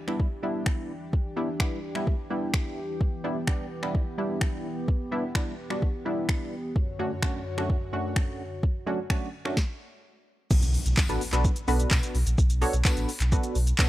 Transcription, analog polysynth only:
0.07 G3 B3 D4 E4
0.43 G3 B3 D4 E4
1.36 G3 B3 D4 E4
1.60 G3 B3 D4 E4
1.95 G3 B3 D4 E4
2.30 G3 B3 D4 E4
3.24 G3 B3 D4 E4
3.47 G3 B3 D4 G4
3.83 G3 B3 D4 E4
4.18 G3 B3 D4 E4
5.11 G3 B3 D4 E4
5.35 G3 B3 D4 E4
5.70 G3 B3 D4 F#4
6.05 G3 B3 D4 E4
6.99 F#2 A3 C#4 D4 F#4
7.22 F#2 A3 C#4 D4 F#4
7.58 F#2 A3 C#4 D4 F#4
7.93 F#2 A3 C#4 D4 F#4
8.86 F#2 A3 C#4 D4 F#4
9.10 F#2 A3 C#4 D4 F#4
9.45 F#2 A3 C#4 D4 F#4
11.09 B3 D4 F#4 A4 B4
11.33 B3 D4 F#4 A4 B4
11.68 B3 D4 F#4 A4 B4
12.61 B3 D4 F#4 A4 C#5
12.85 B3 D4 F#4 A4 B4
13.32 B3 D4 F#4 A4 B4
13.79 B3 D4 F#4 A4 C#5

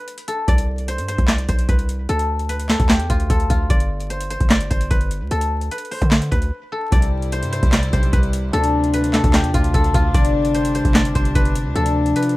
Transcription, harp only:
6.90 C3 G3 E4 G4
7.92 C3 G3 E4 G4
8.51 C3 A3 D4 F4
10.12 C3 G3 D4 G4
11.74 C3 F3 D4 A4

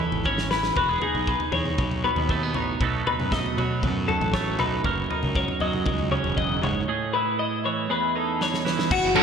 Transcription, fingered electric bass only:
0.12 G#1
0.51 A1
0.77 E1
1.15 B1
1.52 E2
1.79 B1
2.16 D#2
2.54 A1
2.81 B1
3.19 F#2
3.57 B2
3.83 F#2
4.21 A1
4.59 B1
4.85 F#1
5.23 C#2
5.61 F#2
5.86 C#2
6.25 E1
6.63 F#1
8.91 F#1
9.04 F#1

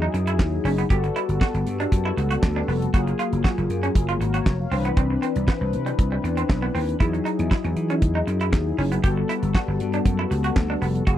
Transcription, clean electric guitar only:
0.02 D#4
0.14 muted clean electric guitar stroke
0.27 E4
0.40 muted clean electric guitar stroke
0.65 C#4
0.78 B3
0.90 G4
1.04 muted clean electric guitar stroke
1.16 E4
1.41 F#4
1.55 muted clean electric guitar stroke
1.80 D4
2.05 E4
2.17 muted clean electric guitar stroke
2.31 F#4
2.43 muted clean electric guitar stroke
2.56 D4
2.68 B3
2.94 F#4
3.07 muted clean electric guitar stroke
3.19 F4
3.44 F#4
3.58 muted clean electric guitar stroke
3.83 C#4
4.09 F4
4.21 muted clean electric guitar stroke
4.34 F#4
4.46 muted clean electric guitar stroke
4.72 C4
4.85 B3
4.97 C4
5.10 muted clean electric guitar stroke
5.22 C4
5.48 B3
5.61 muted clean electric guitar stroke
5.86 G3
6.12 G3
6.24 muted clean electric guitar stroke
6.37 C4
6.49 muted clean electric guitar stroke
6.62 B3
6.75 C4
7.00 E4
7.13 muted clean electric guitar stroke
7.25 D#4
7.51 E4
7.64 muted clean electric guitar stroke
7.90 C#4
8.15 D#4
8.27 muted clean electric guitar stroke
8.41 E4
8.53 muted clean electric guitar stroke
8.78 C#4
8.92 B3
9.04 G4
9.17 muted clean electric guitar stroke
9.29 E4
9.55 F#4
9.68 muted clean electric guitar stroke
9.94 D4
10.19 E4
10.31 muted clean electric guitar stroke
10.44 F#4
10.56 muted clean electric guitar stroke
10.70 D4
10.82 B3
11.07 F#4

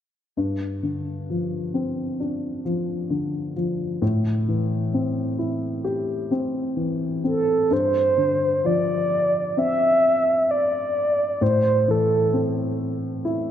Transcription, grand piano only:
0.37 G2
0.83 D3
1.30 F3
1.74 C4
2.20 D4
2.65 F3
3.10 D3
3.56 F3
4.02 A2
4.48 E3
4.94 C4
5.39 E4
5.84 G4
6.31 C4
6.77 E3
7.24 C4
7.71 G2
8.18 D3
8.65 F3
9.57 C4
11.41 A2
11.88 E3
12.33 C4
13.25 E4

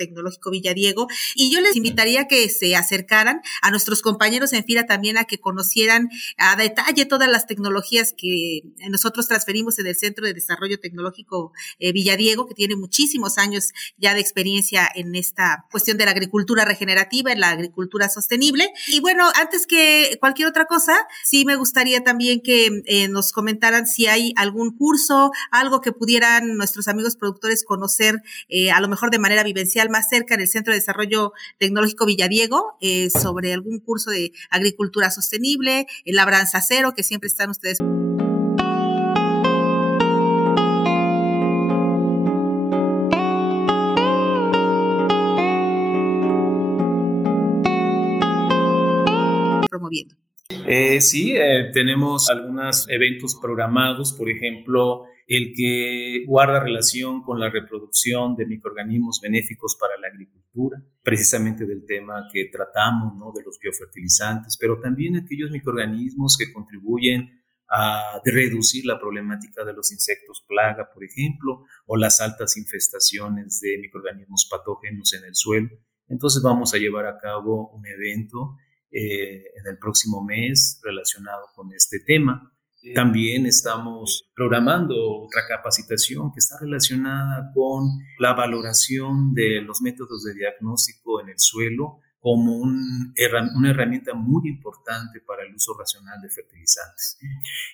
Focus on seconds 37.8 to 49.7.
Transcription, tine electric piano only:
Already playing: F3 A#3 C#4 G#4
38.19 G#3 A#3 C#4 G#4
39.14 F3 A#3 C#4 G#4
39.43 F3 A#3 C#4 G#4
39.99 F3 A#3 C#4 G#4
40.45 F3 A#3 C#4 G#4
41.41 F3 A#3 C#4 G#4
41.69 F3 A#3 C#4 G#4
42.26 F#3 C#4 D#4 G#4
42.72 F#3 C#4 D#4 G#4
43.67 F#3 C#4 D#4 G#4
43.95 F#3 C#4 D#4 G#4
44.52 F#3 C#4 D#4 G#4
44.98 F#3 C#4 D#4 G#4
45.94 F#3 C#4 D#4 G#4
46.22 F#3 C#4 D#4 G4
46.30 G#4
46.78 F3 A#3 C#4 G#4
47.25 G#3 A#3 C#4 G#4
48.20 F3 A#3 C#4 G#4
48.48 F3 A#3 C#4 G#4
49.05 F3 A#3 C#4 G#4
49.51 F3 A#3 C#4 G#4

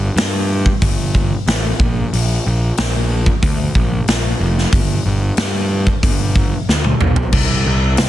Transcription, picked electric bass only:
0.16 G2
0.82 G1
1.47 A1
1.79 A#1
2.13 A#1
2.47 A#1
2.79 A#1
3.43 D2
3.75 A#1
4.08 A#1
4.40 F1
4.73 G1
5.06 G1
5.38 G2
6.03 G1
6.69 D2
7.01 B1
7.32 C2
7.66 C2
7.99 C2

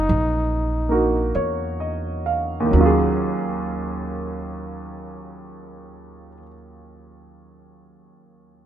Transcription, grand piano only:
Already playing: F#3 A#3 C#4 F4 G#4
0.89 A#3 D#4 F#4 A#4
1.35 C#5
1.80 D#5
2.26 F5
2.60 D#2
2.65 D#3
2.71 F#3
2.76 C#4
2.80 F4
2.86 G#4

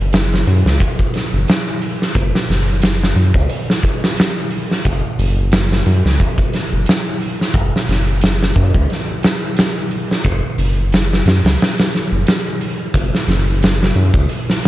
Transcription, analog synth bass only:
Already playing: F#1
0.47 F#2
0.66 C#2
1.33 F#1
2.15 F#1
2.49 F#1
3.16 F#2
3.34 C#2
4.85 F#1
5.18 F#1
5.86 F#2
6.05 C#2
6.72 F#1
7.54 F#1
7.88 F#1
8.56 F#2
8.74 C#2
10.25 F#1
10.58 F#1
11.25 F#2
11.44 C#2
12.11 F#1
12.94 F#1
13.28 F#1
13.96 F#2
14.14 C#2

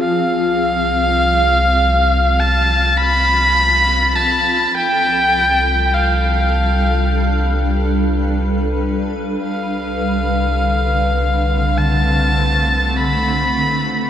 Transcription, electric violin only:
0.02 F5
2.40 A5
2.97 B5
4.16 A5
4.76 G5
5.94 F5
9.43 F5
11.77 A5
12.97 B5

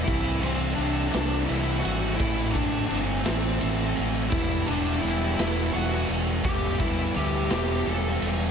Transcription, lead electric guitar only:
0.04 E4
0.40 C4
0.75 D4
1.09 D4
1.44 E4
1.80 F#4
2.15 E4
2.51 D4
2.87 D4
3.24 C4
4.30 E4
4.66 D4
5.00 E4
5.36 E4
5.73 F#4
6.45 G4
6.80 E4
7.16 G4
7.54 G4
7.89 A4

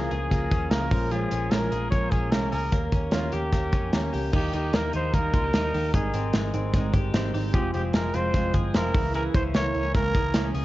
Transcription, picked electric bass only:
0.11 C#2
0.31 C#2
0.51 D#2
0.71 C#2
0.92 A#1
1.32 A#1
1.52 A#1
1.72 A#1
1.92 A#1
2.12 A#1
2.32 C2
2.53 C#2
2.72 D#2
2.92 D#2
3.13 D#2
3.33 D#2
3.53 D#2
3.73 F2
3.94 D#2
4.14 C#2
4.34 D#2
4.54 D#2
4.74 D#2
4.94 D#2
5.14 D#2
5.34 C#2
5.54 D#2
5.74 D#2
5.94 G#1
6.14 G#1
6.34 G#1
6.54 G#1
6.74 G#1
6.94 G1
7.14 G#1
7.34 G#1
7.54 F1
7.75 F1
7.95 F1
8.14 F1
8.34 F1
8.54 G1
8.75 F1
8.94 C#2
9.34 C#2
9.55 C#2
9.75 C#2
9.95 C#2
10.15 C#2
10.34 C#2
10.54 C#2

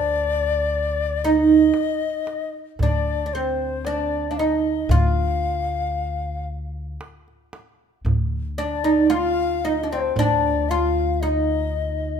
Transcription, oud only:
Already playing: D4
1.24 D#4
2.83 D4
3.26 D4
3.35 C4
3.87 D4
4.31 D4
4.39 D#4
4.91 F4
8.58 D4
8.84 D#4
9.10 F4
9.65 D#4
9.83 D4
9.93 C4
10.19 D4
10.71 F4
11.23 D#4

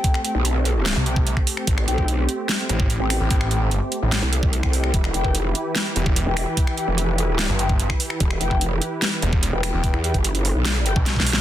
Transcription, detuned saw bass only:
0.96 C2
2.69 A1
3.20 A1
3.62 G#1
4.02 A1
5.96 E1
7.49 G1
9.22 E1
9.74 E1
10.96 B1

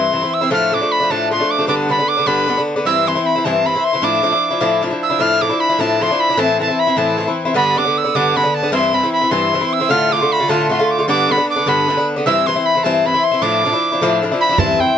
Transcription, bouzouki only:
Already playing: G2 E3 C4 E4
0.12 G2 E3 C4 E4
0.22 E3 C4 E4
0.41 E3 C4 E4
0.50 A2 F3 A3 D4
0.72 A2 F3 A3 D4
0.81 F3 A3 D4
1.00 F3 A3 D4
1.10 A2 F3 A3 D4
1.31 A2 F3 A3 D4
1.40 F3 A3 D4
1.59 F3 A3 D4
1.67 G2 D3 B3 D4
1.89 G2 D3 B3 D4
1.99 D3 B3 D4
2.17 D3 B3 D4
2.26 G2 D3 B3 D4
2.48 G2 D3 B3 D4
2.58 D3 B3 D4
2.76 D3 B3 D4
2.85 G2 E3 C4 E4
3.06 G2 E3 C4 E4
3.15 E3 C4 E4
3.36 E3 C4 E4
3.45 G2 E3 C4 E4
3.66 G2 E3 C4 E4
3.75 E3 C4 E4
3.93 E3 C4 E4
4.02 A2 F3 D4 E4
4.22 A2 F3 D4 E4
4.32 F3 D4 E4
4.51 F3 D4 E4
4.60 A2 F3 D4 E4
4.82 A2 F3 D4 E4
4.90 F3 D4 E4
5.10 F3 D4 E4
5.19 A2 F3 D4 E4
5.41 A2 F3 D4 E4
5.49 F3 D4 E4
5.69 F3 D4 E4
5.79 A2 F3 D4 E4
6.00 A2 F3 D4 E4
6.11 F3 D4 E4
6.29 F3 D4 E4
6.37 A2 E3 C4 E4
6.59 A2 E3 C4 E4
6.68 E3 C4 E4
6.87 E3 C4 E4
6.97 A2 E3 C4 E4
7.18 A2 E3 C4 E4
7.27 E3 C4 E4
7.45 E3 C4 E4
7.54 G2 D3 B3 D4
7.76 G2 D3 B3 D4
7.85 D3 B3 D4
8.04 D3 B3 D4
8.15 G2 D3 B3 D4
8.35 G2 D3 B3 D4
8.43 D3 B3 D4
8.63 D3 B3 D4
8.72 G2 E3 C4 E4
8.93 G2 E3 C4 E4
9.03 E3 C4 E4
9.21 E3 C4 E4
9.31 G2 E3 C4 E4
9.53 G2 E3 C4 E4
9.61 E3 C4 E4
9.80 E3 C4 E4
9.89 A2 D3 A3 F4
10.11 A2 D3 A3 F4
10.21 D3 A3 F4
10.39 D3 A3 F4
10.48 A2 D3 A3 F4
10.69 A2 D3 A3 F4
10.79 D3 A3 F4
10.99 D3 A3 F4
11.08 G2 D3 B3 D4
11.29 G2 D3 B3 D4
11.37 D3 B3 D4
11.56 D3 B3 D4
11.66 G2 D3 B3 D4
11.88 G2 D3 B3 D4
11.97 D3 B3 D4
12.16 D3 B3 D4
12.26 G2 E3 C4 E4
12.47 G2 E3 C4 E4
12.56 E3 C4 E4
12.75 E3 C4 E4
12.84 G2 E3 C4 E4
13.05 G2 E3 C4 E4
13.14 E3 C4 E4
13.32 E3 C4 E4
13.42 A2 F3 D4 E4
13.65 A2 F3 D4 E4
13.73 F3 D4 E4
13.92 F3 D4 E4
14.01 A2 F3 D4 E4
14.22 A2 F3 D4 E4
14.32 F3 D4 E4
14.49 F3 D4 E4
14.58 G2 E3 C4 E4
14.80 E3 C4 E4

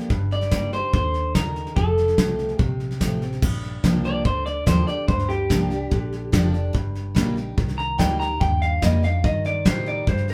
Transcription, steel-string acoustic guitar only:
0.11 G2
0.52 G3 A#3 D#4 G4
0.73 D#4 G4
0.94 D3
1.36 D#3
1.78 F3
2.18 F3 A3 C4 G4
2.60 C3
3.00 F3 A3 C4 G4
3.22 C4 G4
3.43 G2
3.83 F3 A#3 D4 G4
4.26 D3
4.66 F3 A#3 D4 G4
4.88 D4 G4
5.08 G2
5.50 F3 A#3 D4 G4
5.70 D4 G4
5.91 D3
6.32 F3 A#3 D4 G4
6.52 D4 G4
6.73 G2
7.15 G3 A#3 D#4 G4
7.36 D#4 G4
7.58 D#3
7.98 G3 A#3 D#4 G4
8.20 D#4 G4
8.41 G2
8.82 G3 A#3 D#4 G4
9.03 D#4 G4
9.24 D#3
9.65 G3 D#4 G4
10.07 G2

